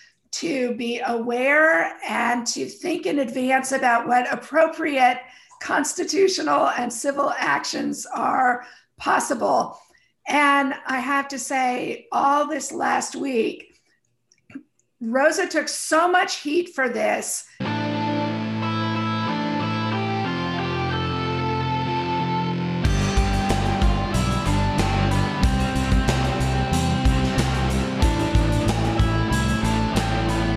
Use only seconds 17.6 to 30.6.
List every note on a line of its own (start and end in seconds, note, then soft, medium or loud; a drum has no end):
17.60 20.20 E4 medium
17.60 22.80 C5 medium
17.65 19.26 A2 loud
17.65 19.26 E3 loud
17.65 19.26 A3 loud
17.65 18.28 D4 medium
17.65 18.27 D5 loud
17.65 22.80 A5 medium
18.63 18.94 E4 medium
18.63 18.95 E5 medium
18.96 19.27 E4 medium
18.96 19.29 E5 medium
19.27 19.59 A2 medium
19.27 19.59 E3 medium
19.27 19.58 A3 medium
19.27 19.59 D4 medium
19.27 19.61 D5 medium
19.60 20.23 A2 medium
19.60 20.24 E3 medium
19.60 20.24 A3 medium
19.60 19.92 E4 medium
19.60 19.91 E5 loud
19.91 20.23 G4 medium
19.91 20.26 G5 loud
20.24 21.85 F2 medium
20.24 21.85 C3 loud
20.24 21.85 F3 loud
20.24 22.81 F4 medium
20.24 20.56 F4 medium
20.24 20.58 F5 loud
20.58 20.89 G4 medium
20.58 20.91 G5 loud
20.93 22.50 A4 medium
20.93 22.50 A5 medium
21.86 22.18 F2 medium
21.86 22.18 C3 medium
21.86 22.17 F3 medium
22.20 22.82 F2 medium
22.20 22.83 C3 medium
22.20 22.84 F3 medium
22.83 23.06 G1 medium
22.83 24.44 G2 loud
22.83 24.45 D3 loud
22.83 24.45 G3 loud
22.83 25.42 D4 medium
22.83 23.78 G4 medium
22.83 25.42 D5 medium
22.83 23.81 G5 loud
22.83 25.42 G5 medium
22.83 kick loud
22.83 crash loud
23.01 closed hi-hat soft
23.16 23.38 G1 medium
23.16 kick medium
23.16 closed hi-hat medium
23.33 closed hi-hat soft
23.49 23.71 G1 medium
23.49 snare loud
23.49 closed hi-hat loud
23.65 closed hi-hat soft
23.81 24.03 G1 medium
23.81 24.12 F4 medium
23.81 24.12 F5 loud
23.81 kick medium
23.81 closed hi-hat medium
24.13 24.36 B1 loud
24.13 24.44 E4 medium
24.13 24.47 E5 loud
24.13 closed hi-hat loud
24.31 closed hi-hat medium
24.46 24.68 G1 medium
24.46 24.76 G2 medium
24.46 24.77 D3 medium
24.46 24.77 G3 medium
24.46 24.77 D4 medium
24.46 24.79 D5 loud
24.46 closed hi-hat medium
24.77 25.21 G1 medium
24.77 25.41 G2 medium
24.77 25.40 D3 medium
24.77 25.41 G3 medium
24.77 25.09 C4 medium
24.77 25.09 C5 medium
24.77 snare loud
24.77 closed hi-hat loud
25.11 25.41 B3 medium
25.11 25.41 B4 medium
25.11 closed hi-hat medium
25.41 25.64 C2 loud
25.41 27.02 C3 medium
25.41 30.56 C3 medium
25.41 27.03 G3 loud
25.41 27.03 C4 loud
25.41 27.66 C4 medium
25.41 28.00 G4 medium
25.41 30.56 E5 medium
25.41 kick loud
25.41 closed hi-hat loud
25.45 27.66 C5 medium
25.60 closed hi-hat medium
25.75 25.97 C2 loud
25.75 closed hi-hat medium
25.91 kick medium
25.91 closed hi-hat medium
26.08 26.29 C2 medium
26.08 snare loud
26.08 closed hi-hat loud
26.24 closed hi-hat medium
26.40 26.61 C2 medium
26.40 closed hi-hat medium
26.71 26.93 E2 loud
26.71 closed hi-hat loud
27.04 27.26 C2 medium
27.04 27.35 C3 medium
27.04 27.36 G3 medium
27.04 27.38 C4 medium
27.04 kick medium
27.04 closed hi-hat medium
27.23 snare soft
27.36 27.80 C2 medium
27.36 28.00 C3 medium
27.36 28.00 G3 medium
27.36 28.04 C4 medium
27.36 snare loud
27.36 closed hi-hat loud
27.54 closed hi-hat medium
27.70 closed hi-hat medium
28.00 28.24 A1 loud
28.00 29.61 A2 medium
28.00 29.62 E3 loud
28.00 28.62 D4 loud
28.00 30.56 A4 medium
28.00 28.62 D5 loud
28.00 kick loud
28.00 closed hi-hat loud
28.04 29.63 A3 loud
28.19 closed hi-hat medium
28.35 28.56 A1 loud
28.35 kick medium
28.35 closed hi-hat medium
28.52 closed hi-hat soft
28.67 28.88 A1 loud
28.67 snare loud
28.67 closed hi-hat loud
28.84 closed hi-hat medium
28.97 29.21 A1 medium
28.97 29.28 E4 medium
28.97 29.29 E5 loud
28.97 kick medium
28.97 closed hi-hat medium
29.29 29.52 C2 loud
29.29 29.60 E4 medium
29.29 29.64 E5 loud
29.29 closed hi-hat loud
29.48 closed hi-hat medium
29.61 29.85 A1 loud
29.61 29.95 E3 medium
29.61 29.94 A3 medium
29.61 29.93 D4 medium
29.61 29.95 D5 loud
29.61 closed hi-hat medium
29.66 29.95 A2 medium
29.94 30.56 A1 loud
29.94 30.56 A2 medium
29.94 30.56 E3 medium
29.94 30.25 C4 medium
29.94 30.28 C5 loud
29.94 snare loud
29.94 closed hi-hat loud
29.98 30.56 A3 loud
30.28 30.56 B3 medium
30.28 30.56 B4 medium
30.28 closed hi-hat medium